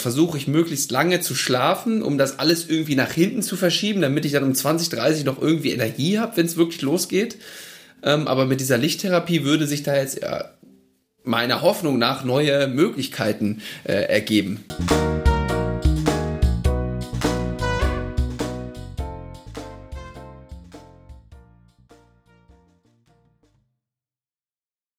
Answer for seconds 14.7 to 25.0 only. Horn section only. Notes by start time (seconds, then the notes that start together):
14.88 F#3 D#4 A#4
15.25 F#3 D#4 A#4
17.25 F#3 D#4 B4
17.60 F#3 D#4 B4
19.58 A3 F4 C5
19.94 A3 F4 C5
21.89 F3 D4 A#4
22.26 F3 D4 A#4